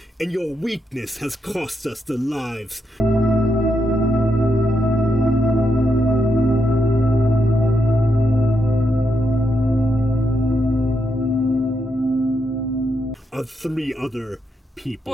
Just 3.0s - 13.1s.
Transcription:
Already playing: A1 A2 C4 E4 G4 E5
10.97 A1 A2
11.16 A4

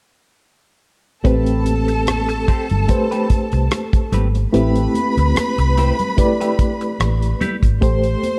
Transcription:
1.24 A1 A3 C4 G4 A4 B4 A5, kick, closed hi-hat
1.46 closed hi-hat
1.66 closed hi-hat, high conga
1.88 muted clean electric guitar stroke, closed hi-hat
2.07 cross-stick, closed hi-hat, high conga
2.29 muted clean electric guitar stroke, closed hi-hat
2.48 A3 C4 G4 C5, muted fingered electric bass stroke, kick, closed hi-hat
2.69 G1, muted clean electric guitar stroke, closed hi-hat, low conga
2.88 A3 G4 B4 C5, muted clean electric guitar stroke, kick, closed hi-hat, muted conga
3.11 A3 C4 G4 B4, closed hi-hat
3.30 muted fingered electric bass stroke, muted clean electric guitar stroke, kick, closed hi-hat, muted conga
3.52 C2, muted clean electric guitar stroke, closed hi-hat
3.71 muted clean electric guitar stroke, cross-stick, closed hi-hat, high conga
3.93 kick, closed hi-hat
4.12 G#1 A3 C4 G4 B4, closed hi-hat, muted conga, high conga, low conga
4.35 muted clean electric guitar stroke, closed hi-hat
4.52 A1 A3 C4 E4 G4 B4 B5, closed hi-hat
4.75 closed hi-hat
4.95 closed hi-hat, high conga
5.17 D2, muted clean electric guitar stroke, closed hi-hat
5.35 cross-stick, closed hi-hat, muted conga, high conga
5.58 C2, muted clean electric guitar stroke, closed hi-hat
5.77 A3 E4 G4 C5, closed hi-hat, muted conga
5.99 muted clean electric guitar stroke, closed hi-hat, low conga
6.17 A3 E4 G4 B4 D5, muted clean electric guitar stroke, kick, closed hi-hat, muted conga
6.41 A3 E4 G4 B4, closed hi-hat
6.59 muted clean electric guitar stroke, kick, closed hi-hat, muted conga
6.81 muted clean electric guitar stroke, closed hi-hat
7.00 A1, muted clean electric guitar stroke, cross-stick, closed hi-hat, high conga
7.22 closed hi-hat
7.41 A3 E4 G4 B4, closed hi-hat, muted conga, high conga, low conga
7.63 G#1, muted clean electric guitar stroke, kick, closed hi-hat
7.81 A1 A3 G4 A4 C5 C6, kick, closed hi-hat
8.03 closed hi-hat
8.23 closed hi-hat, muted conga, high conga

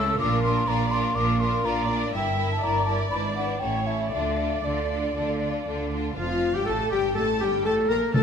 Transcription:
Already playing: C#2 C#3 A3 E4 A4 E6
0.18 A#1 A#2 D4 F4 A#4 D6
0.43 D4 F4 A#4 C6
0.67 A#1 A#2 D4 F4 A#4 D5 A#5
0.90 D4 F4 A#4 C6
1.15 A#1 A#2 D4 F4 A#4 D6
1.40 D4 F4 A#4 C6
1.64 A#1 A#2 D4 F4 A#4 D5 A#5
1.89 D4 F4 A#4
2.13 G1 G2 E4 A#4 E5 G5
2.37 E4 A#4
2.52 A5
2.63 G1 G2 E4 A#4 D5 A#5
2.86 E4 A#4 A5
3.10 G#1 G#2 D4 E4 B4 B5
3.35 D4 E4 B4 F#5
3.60 A1 A2 C#4 E4 A4 C#5 G5
3.86 C#4 E4 A4 E5
4.12 D2 D3 D4 F4 A4 D5 E5
4.38 D4 F4 A4
4.64 D2 D3 D4 F4 A4 D5
4.89 D4 F4 A4
5.15 D2 D3 D4 F4 A4
5.41 D4 F4 A4
5.66 D2 D3 D4 F4 A4
5.92 D4 F4 A4
6.17 F1 F2 F3 F4 F5
6.54 G2 G3 G4 G5
6.65 A1 A2 A3 A4 A5
6.90 G1 G2 G3 G4 G5
7.14 A1 A2 A3 A4 A5
7.40 G1 G2 G3 G4 G5
7.64 A1 A2 A3 A4 A5
7.88 A#1 A#2 A#3 A#4 A#5
8.13 A1 A2 D3 A3 A4 A5

